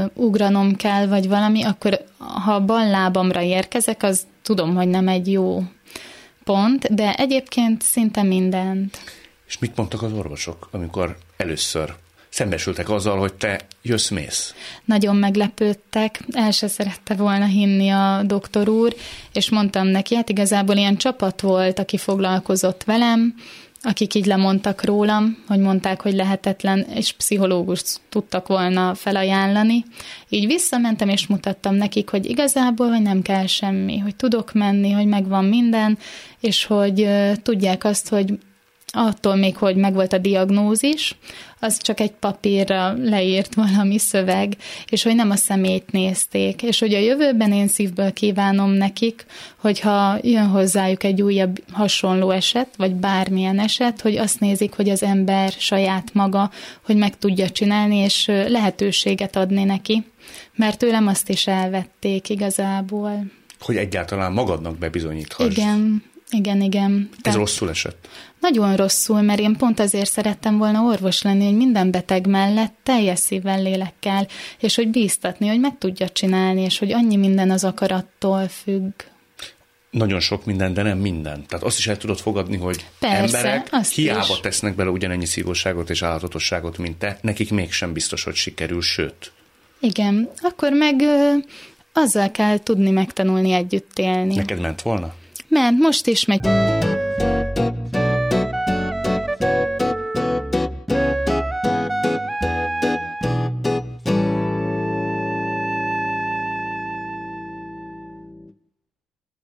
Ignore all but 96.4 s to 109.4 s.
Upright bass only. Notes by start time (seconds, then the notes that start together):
96.43 A1
96.81 G1
97.18 F#1
97.56 A#1
97.93 B1
98.67 F#1
99.40 F#1
100.15 C#2
100.88 C#2
101.63 G#1
102.41 E2
103.21 B1
104.06 A1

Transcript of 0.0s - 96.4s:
ugranom kell, vagy valami, akkor ha bal lábamra érkezek, az tudom, hogy nem egy jó pont, de egyébként szinte mindent. És mit mondtak az orvosok, amikor először szembesültek azzal, hogy te jössz-mész? Nagyon meglepődtek, el se szerette volna hinni a doktor úr, és mondtam neki, hát igazából ilyen csapat volt, aki foglalkozott velem, akik így lemondtak rólam, hogy mondták, hogy lehetetlen, és pszichológus tudtak volna felajánlani. Így visszamentem, és mutattam nekik, hogy igazából, hogy nem kell semmi, hogy tudok menni, hogy megvan minden, és hogy tudják azt, hogy attól még, hogy megvolt a diagnózis, az csak egy papírra leírt valami szöveg, és hogy nem a szemét nézték, és hogy a jövőben én szívből kívánom nekik, hogyha jön hozzájuk egy újabb hasonló eset, vagy bármilyen eset, hogy azt nézik, hogy az ember saját maga, hogy meg tudja csinálni, és lehetőséget adni neki, mert tőlem azt is elvették igazából. Hogy egyáltalán magadnak bebizonyíthass. Igen, igen, igen. Ez Tehát rosszul esett? Nagyon rosszul, mert én pont azért szerettem volna orvos lenni, hogy minden beteg mellett teljes szívvel, lélekkel, és hogy bíztatni, hogy meg tudja csinálni, és hogy annyi minden az akarattól függ. Nagyon sok minden, de nem minden. Tehát azt is el tudod fogadni, hogy Persze, emberek hiába is. tesznek bele ugyanennyi szívóságot és állatosságot, mint te, nekik mégsem biztos, hogy sikerül, sőt. Igen, akkor meg ö, azzal kell tudni megtanulni együtt élni. Neked ment volna? Ment, most is megy.